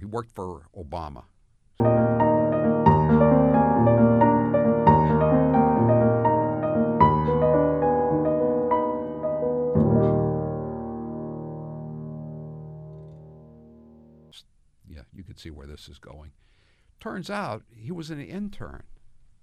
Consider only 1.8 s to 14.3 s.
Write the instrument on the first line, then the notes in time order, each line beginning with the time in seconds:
grand piano
Already playing: D#2 A#2 A#3 C4 D#5 G5 A#5
1.85 D#5
1.97 A#3
2.20 D#4 A#5
2.52 D#5
2.64 A#3
2.86 D#2 A#5
3.09 A#3
3.21 D5
3.31 C4
3.54 A#3 G#5
3.76 A#2
3.86 D5
3.98 A#3
4.21 D4 A#5
4.54 D5
4.65 A#3
4.87 D#2 A#5
5.10 A#3
5.21 D#5
5.32 C4
5.54 A#3 G5
5.76 A#2
5.89 D#5
6.01 A#3
6.25 D#4 A#5
6.63 D#5
6.75 A#3
7.00 D#2 B5
7.27 B3
7.42 D#5
7.53 D4
7.82 B3 G#5
8.11 D#3
8.25 D#5
8.40 B3
8.71 D#4 B5
9.23 D#5
9.42 B3
9.75 D#2
9.80 A#2
9.85 G3
9.90 A#3
9.95 D#4
10.00 G4